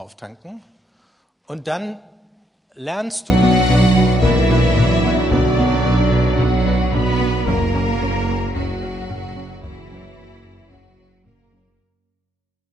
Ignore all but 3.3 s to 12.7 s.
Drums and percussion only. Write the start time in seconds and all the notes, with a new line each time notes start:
4.23 taiko
4.77 taiko low-mid
5.31 taiko
6.40 taiko
6.93 taiko low-mid
7.47 taiko
8.56 taiko
9.10 taiko low-mid
9.64 taiko
10.72 taiko
11.26 taiko low-mid